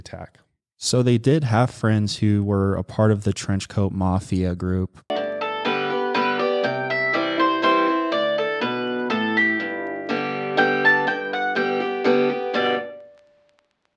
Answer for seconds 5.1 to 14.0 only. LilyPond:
<<
  \new Staff \with { instrumentName = "Mandolin" } { \time 3/4 \key g \major \tempo 4 = 122 d''8 a'8 b'4 b'8 d''8 | g''8 e''8 d''8 c''8 c''4 | d''8 a'8 b'4 a'8 g'8~ | g'2 g''8 a''8 |
g''8 fis''8 g''4 r4 | d''8 r2 r8 | }
  \new Staff \with { instrumentName = "Steel-string acoustic guitar" } { \time 3/4 \key g \major << { r4 <d g b g'>8 <b g'>8 <d g b g'>8 <b g'>8 | r4 <e g c' e'>8 <c' e'>8 <e g c' e'>8 <c' e'>8 | r2. | r4 <d g b g'>4 <d g b g'>4 |
r4 <d g b g'>8 <b g'>8 <d g b g'>8 <b g'>8 | <g, b, d g b g'>8 r2 r8 | } \\ { g,2 r4 | c2 r4 | d4 b,4 a,4 | g,2 r4 |
g,2 r4 | r2. | } >> }
  \new Staff \with { instrumentName = "Upright bass" } { \clef bass \time 3/4 \key g \major g,,2. | c,2. | d,4 b,,4 a,,4 | g,,2. |
g,,2. | g,,8 r2 r8 | }
>>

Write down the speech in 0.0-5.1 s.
attack. So they did have friends who were a part of the Trenchcoat Mafia group,